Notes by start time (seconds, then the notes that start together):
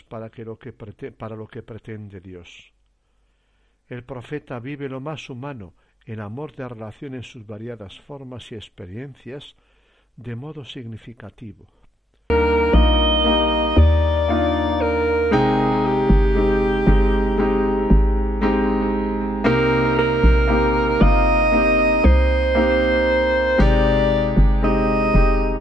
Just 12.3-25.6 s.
Already playing: D2 G3 A#3 D4 D#4 G4 A#4
12.73 A#1 A#3 D#4 F4 D#5
13.25 A#3 D#4 G4
13.76 D#2 D5
14.28 A#3 D4 D#4 F4
14.81 A#4
15.31 G#1 C3 G#3 C4 D#4 G#4 G5
15.85 G4
16.09 G1
16.35 G#3 C4 D#4 G4
16.86 G1 G#3 C4 D#4 G4
17.37 G#3 C4 D#4 G4
17.90 G#1
18.41 G#3 C4 D#4 G4
19.44 C2 C3 A#3 C4 D#4 G4 A#4
19.99 A#4
20.23 A#1
20.47 A#3 C4 D#4 G4
21.00 G1 A#3 C4 D#4 F4 D#5
21.52 A#3 C4 D#4 G4
22.04 C2 C5
22.55 A#3 C4 D#4 G4
23.58 G#1 C3 G#3 C4 D#4 G4 D5
24.37 G1
24.62 G#3 C4 D#4 G4 D#5
25.14 F1 G#3 C4 D#4 G4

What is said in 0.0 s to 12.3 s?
para, lo que para lo que pretende Dios. El profeta vive lo más humano, el amor de relación en sus variadas formas y experiencias, de modo significativo